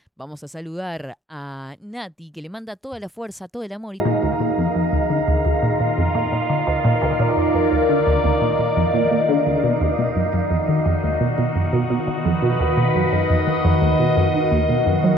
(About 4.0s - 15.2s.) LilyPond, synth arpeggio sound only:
\new Staff \with { instrumentName = "Synth arpeggio sound" } { \clef bass \time 4/4 \key bes \phrygian \tempo 4 = 86 bes,16 d,16 bes,16 f,16 f,16 d,16 d16 d,16 d,16 bes,16 bes,16 f,16 bes,16 bes,16 d16 d,16 | bes,16 d,16 bes,16 f,16 f,16 d,16 d16 d,16 d,16 bes,16 bes,16 f,16 bes,16 bes,16 d16 d,16 | b,16 dis,16 b,16 fis,16 fis,16 f,16 dis16 f,16 dis,16 b,16 b,16 fis,16 b,16 b,16 dis16 f,16 | b,16 dis,16 b,16 fis,16 fis,16 f,16 dis16 f,16 dis,16 b,16 fis,16 dis16 dis,16 b,16 fis,16 fis16 | }